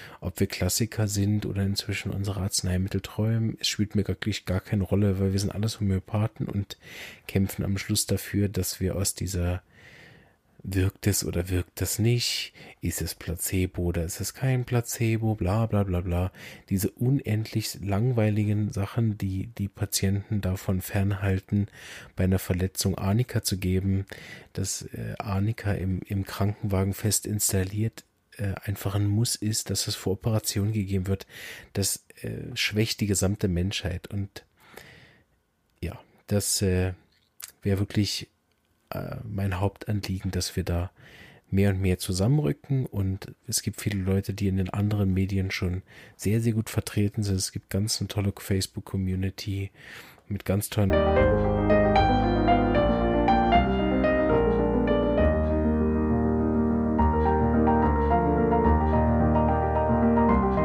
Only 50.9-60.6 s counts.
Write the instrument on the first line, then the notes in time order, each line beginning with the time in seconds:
grand piano
Already playing: D#2 G3 D#4 G4 D#5
50.93 G3 D5
51.06 G4
51.16 G#1 C5
51.31 G#3
51.44 G4
51.57 D#4
51.70 G#3 D#5
51.85 G4
51.96 G#1 G5
52.08 B3
52.23 F4
52.35 D#4
52.48 B3 F5
52.62 F4
52.75 A#1 D5
52.88 A#3
53.01 F4
53.14 D4
53.28 A#3 G5
53.42 F4
53.52 C2 F5
53.67 G3
53.79 D#4
53.91 C4
54.04 G3 D#5
54.19 D#4
54.29 A#1 A#4
54.46 G#3
54.59 D4
54.74 B3
54.87 G#3 D5
55.03 D4
55.18 D#2 D#5
55.33 G3
55.49 D#4
55.65 A#3
55.80 G3
55.95 D#4
56.10 A#2
56.25 G3
56.40 D#4
56.54 A#3
56.70 G3
56.85 D#4
56.98 D#2 A#5
57.13 A#4
57.25 G3 G5 A#5
57.40 A#2
57.54 A#3 D#4 A#4
57.67 G5 A#5
57.82 D2 A#5
57.96 A#4
58.10 F3 F5 A#5
58.25 D3
58.37 A#3 A#4
58.51 F5 A#5
58.64 D#2 A#5
58.80 G4
58.93 A#2 D#5 A#5
59.07 A#2
59.20 D#3 G4
59.35 D#5 A#5
59.49 A#3 G5
59.62 G4
59.75 D#5 A#5
59.89 A#2
60.02 A#3 G4
60.16 D#5 A#5
60.28 C2 C6
60.43 G4
60.57 D#3 D#5 C6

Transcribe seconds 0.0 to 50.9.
ob wir Klassiker sind oder inzwischen unsere Arzneimittel träumen. Es spielt mir wirklich gar keine Rolle, weil wir sind alles Homöopathen und kämpfen am Schluss dafür, dass wir aus dieser wirkt es oder wirkt es nicht? Ist es Placebo oder ist es kein Placebo? Bla bla bla bla. Diese unendlich langweiligen Sachen, die die Patienten davon fernhalten, bei einer Verletzung Arnika zu geben, dass äh, Arnika im, im Krankenwagen fest installiert äh, einfach ein Muss ist, dass es vor Operation gegeben wird, das äh, schwächt die gesamte Menschheit. Und ja, das äh, wäre wirklich äh, mein Hauptanliegen, dass wir da mehr und mehr zusammenrücken und es gibt viele Leute, die in den anderen Medien schon sehr, sehr gut vertreten sind. Es gibt ganz eine tolle Facebook-Community mit ganz tollen